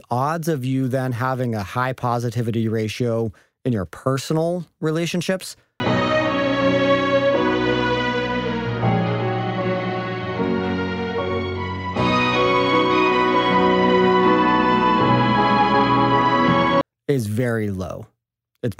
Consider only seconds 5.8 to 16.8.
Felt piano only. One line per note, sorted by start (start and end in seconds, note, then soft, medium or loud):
5.86 8.79 B1 medium
6.60 7.78 F#2 soft
7.34 8.79 D#4 soft
7.34 8.79 F#4 soft
7.34 8.79 C#5 soft
8.82 10.34 A#1 medium
9.58 10.34 F#4 soft
9.58 10.34 C#5 soft
10.38 11.93 F#2 medium
11.18 11.93 F#4 soft
11.18 11.93 C#5 soft
11.96 12.33 B1 medium
12.35 12.69 F#4 soft
12.35 12.69 B4 medium
12.73 13.07 D#4 soft
12.73 13.08 F#4 soft
12.73 13.08 B4 soft
13.11 13.45 F#4 soft
13.11 13.46 B4 soft
13.50 13.87 F#2 medium
13.88 14.22 F#4 soft
13.88 14.22 B4 medium
14.26 14.59 D#4 soft
14.26 14.59 F#4 soft
14.26 14.60 B4 soft
14.63 14.96 F#4 soft
14.63 14.96 B4 medium
15.00 15.36 B1 medium
15.37 15.70 E4 medium
15.37 15.70 G#4 medium
15.73 16.07 C#4 soft
15.73 16.07 E4 soft
15.73 16.07 G#4 medium
16.11 16.44 E4 soft
16.11 16.44 G#4 soft
16.48 16.81 E2 medium